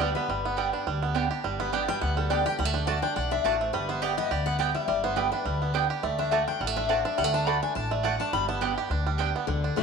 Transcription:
Already playing: upright bass D2, five-string banjo B3 D4, steel-string acoustic guitar D5
0.00 five-string banjo G3, mandolin G5
0.15 five-string banjo B3, steel-string acoustic guitar B4
0.28 upright bass G1, five-string banjo G3
0.45 five-string banjo B3
0.57 five-string banjo G3, mandolin B3 G4 D5 G5
0.73 five-string banjo D4
0.87 upright bass D2, five-string banjo G3
1.02 five-string banjo B3
1.15 mandolin B3 G4 D5 G5, five-string banjo D4
1.31 five-string banjo G4
1.44 upright bass G1, five-string banjo G3
1.60 five-string banjo B3, steel-string acoustic guitar B4
1.73 mandolin B3 G4 D5 G5, five-string banjo D4, steel-string acoustic guitar D5
1.88 five-string banjo G3, steel-string acoustic guitar G5
2.01 upright bass D2, five-string banjo B3, steel-string acoustic guitar F#5
2.17 five-string banjo G3, steel-string acoustic guitar A4
2.30 mandolin B3 G4 D5 G5, five-string banjo D4, steel-string acoustic guitar D5
2.46 five-string banjo G4, steel-string acoustic guitar G5
2.59 upright bass D2, five-string banjo G3, steel-string acoustic guitar F#5
2.65 five-string banjo A3
2.74 five-string banjo D4, steel-string acoustic guitar G5
2.87 mandolin A3 F#4 D5 A5, five-string banjo D4, steel-string acoustic guitar A5
3.02 five-string banjo D4, steel-string acoustic guitar G5
3.16 upright bass B1, five-string banjo D4, steel-string acoustic guitar F#5
3.31 five-string banjo D4, steel-string acoustic guitar E5
3.44 upright bass A1, mandolin A3 F#4 D5 A5, five-string banjo D4, steel-string acoustic guitar D5
3.60 five-string banjo A3, steel-string acoustic guitar C5
3.73 upright bass G1, five-string banjo G3, steel-string acoustic guitar B4
3.89 five-string banjo B3, steel-string acoustic guitar C5
4.02 mandolin B3 G4 D5 G5, five-string banjo G4, steel-string acoustic guitar D5
4.17 five-string banjo B3, steel-string acoustic guitar D#5
4.31 upright bass D2, five-string banjo G4, steel-string acoustic guitar D5
4.46 five-string banjo B3, steel-string acoustic guitar F#5
4.59 mandolin B3 G4 D5 G5, five-string banjo G4, steel-string acoustic guitar G5
4.74 five-string banjo G3, steel-string acoustic guitar E5
4.88 upright bass G1, five-string banjo G3, steel-string acoustic guitar D5
5.04 five-string banjo B3, steel-string acoustic guitar C5
5.16 five-string banjo G3, mandolin B3 G4 D5 G5, steel-string acoustic guitar B4
5.32 five-string banjo D4, steel-string acoustic guitar B4
5.45 upright bass D2, five-string banjo G3
5.62 five-string banjo B3
5.74 mandolin B3 G4 D5 G5, five-string banjo D4
5.90 five-string banjo G4
6.03 upright bass D2, five-string banjo A3, steel-string acoustic guitar D5
6.19 five-string banjo D4, steel-string acoustic guitar E5
6.31 mandolin A3 F#4 D5 A5, five-string banjo A3, steel-string acoustic guitar F#5
6.48 five-string banjo D4, steel-string acoustic guitar G5
6.60 upright bass A1, five-string banjo G3, steel-string acoustic guitar F#5
6.67 five-string banjo A3
6.76 five-string banjo D4, steel-string acoustic guitar E5
6.89 mandolin A3 F#4 D5 A5, five-string banjo D4, steel-string acoustic guitar C5
7.05 five-string banjo D4, steel-string acoustic guitar E5
7.18 upright bass D2, five-string banjo G3, steel-string acoustic guitar F#5
7.24 five-string banjo A3
7.34 five-string banjo D4, steel-string acoustic guitar A5
7.47 mandolin A3 F#4 D5 A5, five-string banjo D4, steel-string acoustic guitar B5
7.63 five-string banjo D4, steel-string acoustic guitar G#5
7.75 upright bass A1, five-string banjo D4, steel-string acoustic guitar A5
7.91 five-string banjo A3, steel-string acoustic guitar D5
8.03 mandolin A3 F#4 D5 A5, five-string banjo D4, steel-string acoustic guitar F#5
8.20 five-string banjo D4, steel-string acoustic guitar A5
8.33 upright bass G1, five-string banjo G3, steel-string acoustic guitar B5
8.49 five-string banjo B3, steel-string acoustic guitar A5
8.61 mandolin B3 G4 D5 G5, five-string banjo D4, steel-string acoustic guitar F#5
8.77 five-string banjo G4, steel-string acoustic guitar G5
8.90 upright bass D2, five-string banjo D4
9.06 five-string banjo G3
9.18 mandolin B3 G4 D5 G5, five-string banjo D4
9.36 five-string banjo B3
9.47 upright bass D2, steel-string acoustic guitar D3, five-string banjo D4
9.64 five-string banjo D4
9.76 upright bass C2, steel-string acoustic guitar D3 A3 D4 F#4, five-string banjo D4

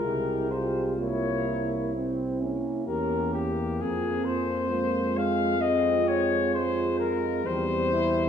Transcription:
Already playing: euphonium G#3, flugelhorn A#4
0.02 tuba C2, french horn section E4, trombone section G4
0.50 trombone section F4, french horn section G4, flugelhorn C5
0.97 euphonium A#3, trombone section E4, french horn section F4, flugelhorn C#5
1.47 french horn section E4
1.95 trombone section C4, euphonium C4
2.41 trombone section A#3, euphonium C#4
2.86 tuba E2, euphonium C#4, french horn section G4, flugelhorn A#4
3.33 flugelhorn G4
3.79 tuba F2, euphonium C4, french horn section F4, flugelhorn G#4
4.25 flugelhorn C5
4.69 trombone section G#3, euphonium A#3, french horn section F4
5.16 euphonium G#3, flugelhorn F5
5.61 euphonium G#3, trombone section C4, flugelhorn D#5
6.07 flugelhorn C#5
6.54 trombone section G#3, flugelhorn C5
6.99 flugelhorn A#4
7.46 tuba E2, euphonium G3, trombone section C4, french horn section G4, flugelhorn C5
7.91 trombone section E4

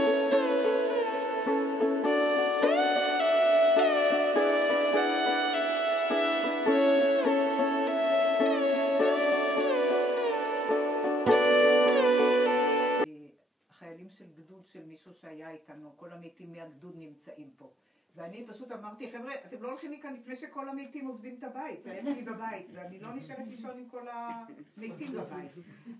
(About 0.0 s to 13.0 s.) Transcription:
Already playing: fiddle C#5
0.06 ukulele C#4 E4 A4
0.31 ukulele C#4 E4 A4 B4, fiddle B4
0.64 ukulele C#4 E4 A4
0.89 fiddle A4
1.46 ukulele C#4 E4 A4 B4
1.80 ukulele C#4 E4 A4
2.04 ukulele D4 F#4 A4 D5, fiddle D5
2.37 ukulele D4 F#4 D5
2.61 ukulele D4 F#4 A4 D5, fiddle F#5
2.96 ukulele D4 F#4 D5
3.20 fiddle E5
3.76 ukulele D4 F#4 A4 D5, fiddle D5
4.10 ukulele D4 F#4 D5
4.36 ukulele D4 E4 G#4 B4, fiddle D5
4.70 ukulele D4 E4 B4
4.93 ukulele D4 E4 G#4 B4, fiddle F#5
5.26 ukulele D4 E4 B4
5.54 fiddle E5
6.10 ukulele D4 E4 G#4 B4, fiddle E5
6.44 ukulele D4 E4 B4
6.66 ukulele C#4 E4 A4 C#5
6.71 fiddle C#5
7.01 ukulele C#4 E4 C#5
7.25 ukulele C#4 E4 A4 C#5, fiddle A4
7.59 ukulele C#4 E4 C#5
7.87 fiddle E5
8.40 ukulele C#4 E4 A4 C#5
8.46 fiddle C#5
8.74 ukulele C#4 E4 C#5
8.99 ukulele D4 F#4 A4 D5, fiddle D5
9.32 ukulele D4 F#4 D5
9.56 ukulele D4 F#4 A4 D5, fiddle B4
9.90 ukulele D4 F#4 D5
10.17 fiddle A4
10.69 ukulele D4 F#4 A4 D5
11.04 ukulele D4 F#4 D5
11.26 steel-string acoustic guitar B3, ukulele D4 F#4 A4 B4
11.31 fiddle D5
11.61 ukulele D4 F#4 A4
11.85 ukulele D4 F#4 A4 B4, fiddle B4
12.18 ukulele D4 F#4 A4
12.46 fiddle A4
13.00 ukulele D4 F#4 B4

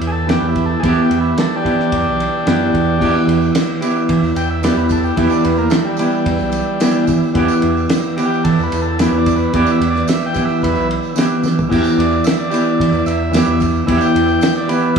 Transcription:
Already playing: clean electric guitar E3 B3 E4 G4, tonewheel organ B4 E5 G5 E6
0.01 fingered electric bass E2, ride
0.07 transistor combo organ G#4
0.12 transistor combo organ A4
0.27 clean electric guitar E3 B3 E4 G4, transistor combo organ G4, snare, ride
0.41 fingered electric bass E2
0.49 transistor combo organ E4
0.56 kick, ride
0.66 transistor combo organ A4
0.80 fingered electric bass E2, clean electric guitar E3, transistor combo organ G#4, kick, ride
0.84 clean electric guitar B3 E4 G4, transistor combo organ A4
1.02 transistor combo organ G4
1.10 fingered electric bass E2, ride
1.21 transistor combo organ E4
1.38 transistor combo organ A4, snare, ride
1.56 transistor combo organ D4 G4
1.64 clean electric guitar E3 B3 E4 G4, kick, ride
1.80 snare
1.92 fingered electric bass E2, kick, ride
2.06 fingered electric bass B1
2.20 ride
2.45 fingered electric bass F#2, clean electric guitar E3 B3 E4 G4, snare, ride
2.74 fingered electric bass E2, kick, ride
2.99 fingered electric bass E2, clean electric guitar E3 B3 E4 G4, kick, tambourine, crash
3.27 fingered electric bass E2, ride, tambourine
3.42 tambourine
3.55 snare, ride, tambourine
3.81 clean electric guitar E3 B3 E4 G4, ride, tambourine
3.96 tambourine
4.09 fingered electric bass E3, kick, ride
4.22 fingered electric bass E2, tambourine
4.36 fingered electric bass E2, transistor combo organ G5, ride, tambourine
4.50 transistor combo organ E5
4.62 clean electric guitar E3 B3 E4 G4, transistor combo organ D5, snare, ride, tambourine
4.77 fingered electric bass E2, transistor combo organ B4, tambourine
4.89 transistor combo organ A4, kick, ride, tambourine
5.03 transistor combo organ G4, tambourine
5.16 fingered electric bass E2, clean electric guitar E3 B3 E4 G4, transistor combo organ E4, kick, ride, tambourine
5.30 transistor combo organ D4, tambourine
5.44 fingered electric bass E2, transistor combo organ B3, ride
5.57 transistor combo organ A#3, tambourine
5.70 transistor combo organ A3, snare, ride, tambourine
5.85 transistor combo organ G3
5.97 transistor combo organ G3, clean electric guitar B3 E4 G4, ride, tambourine
6.01 clean electric guitar E3
6.11 tambourine
6.26 fingered electric bass E2, kick, ride
6.38 fingered electric bass B1, tambourine
6.52 ride, tambourine
6.80 clean electric guitar E3 B3 E4 G4, snare, ride, tambourine
6.94 tambourine
7.07 fingered electric bass E3, kick, ride, tambourine
7.22 tambourine
7.34 fingered electric bass E2, clean electric guitar E3 B3 E4 G4, kick, ride, tambourine
7.48 tambourine
7.62 fingered electric bass E2, ride, tambourine
7.77 tambourine
7.89 snare, ride, tambourine
8.17 clean electric guitar E3 B3 E4 G4, ride, tambourine
8.26 transistor combo organ G4
8.32 tambourine
8.44 fingered electric bass E3, transistor combo organ A4, kick, ride
8.59 fingered electric bass E2, tambourine
8.63 transistor combo organ B4
8.72 fingered electric bass E2, ride, tambourine
8.82 transistor combo organ A4
8.99 clean electric guitar E3 B3 E4 G4, transistor combo organ B4, snare, ride, tambourine
9.12 fingered electric bass E2, tambourine
9.18 transistor combo organ D5
9.26 kick, ride, tambourine
9.36 transistor combo organ B4, tambourine
9.53 fingered electric bass E2, clean electric guitar E3 B3 E4 G4, transistor combo organ D5, kick, ride, tambourine
9.66 tambourine
9.71 transistor combo organ E5
9.80 fingered electric bass E2, ride, tambourine
9.91 transistor combo organ D5
9.95 snare, tambourine
10.08 transistor combo organ E5, snare, ride, tambourine
10.26 transistor combo organ G5
10.34 clean electric guitar E3 B3 E4 G4, kick, ride, tambourine
10.45 transistor combo organ E5, tambourine
10.62 fingered electric bass E2, transistor combo organ B4 E5, kick, ride, tambourine
10.75 fingered electric bass B1, tambourine
10.91 ride
11.03 tambourine
11.15 clean electric guitar E3 B3 E4 G4, snare, ride, tambourine
11.30 tambourine
11.43 fingered electric bass E3, snare, tambourine
11.58 floor tom, tambourine
11.69 fingered electric bass E2, clean electric guitar E3 B3 E4 G4, kick, crash, tambourine
11.84 tambourine
11.98 fingered electric bass E2, transistor combo organ D5, ride, tambourine
12.11 tambourine
12.24 transistor combo organ E5, snare, ride, tambourine
12.37 transistor combo organ D5
12.51 clean electric guitar E3 B3 E4 G4, ride, tambourine
12.65 tambourine
12.80 fingered electric bass E3, kick, ride
12.92 fingered electric bass E2, tambourine
13.06 fingered electric bass E2, transistor combo organ E5, ride, tambourine
13.32 clean electric guitar E3 B3 E4 G4, snare, ride, tambourine
13.46 fingered electric bass E2, tambourine
13.60 kick, ride, tambourine
13.73 tambourine
13.86 fingered electric bass E2, clean electric guitar E3 B3 E4 G4, transistor combo organ E5, kick, ride, tambourine
13.97 transistor combo organ F#5, tambourine
14.01 transistor combo organ G5
14.15 fingered electric bass E2, ride, tambourine
14.28 tambourine
14.41 snare, ride, tambourine
14.57 transistor combo organ D5
14.68 clean electric guitar E3 B3 E4 G4, transistor combo organ B4, ride, tambourine
14.82 tambourine

